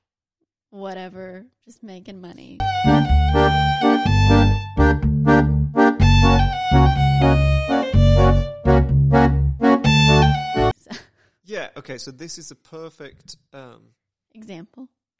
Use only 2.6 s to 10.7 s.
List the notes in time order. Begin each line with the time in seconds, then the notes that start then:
2.60 F#5
2.84 D2 A#3 D4 G4
2.95 G5
3.07 D2 F#5
3.28 G5
3.34 A#3 D4 G4
3.81 A#3 D4 G4 F#5
3.93 G5
4.05 G1 A5
4.29 A#3 D4 G4
4.77 D2 A#3 D4 G4
5.02 D2
5.27 A#3 D4 G4
5.76 A#3 D4 G4
6.00 F#1 A5
6.23 A#3 C#4 F#4
6.39 G5
6.52 F#5
6.71 C#2 A#3 C#4 F#4
6.86 G5
6.96 C#2 F#5
7.20 A#3 C#4 F#4 D#5
7.68 A#3 C#4 F#4 D5
7.82 C5
7.94 F#1 D5
8.16 A#3 C#4 F#4
8.65 C#2 A#3 C#4 F#4
8.89 C#2
9.12 A#3 C#4 F#4
9.62 A#3 C#4 F#4
9.84 D2 A5
10.08 A3 D4 F#4
10.22 G5
10.35 F#5
10.55 A1 A3 D4 F#4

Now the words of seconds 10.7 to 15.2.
So, Yeah. Okay. So this is a perfect um, example.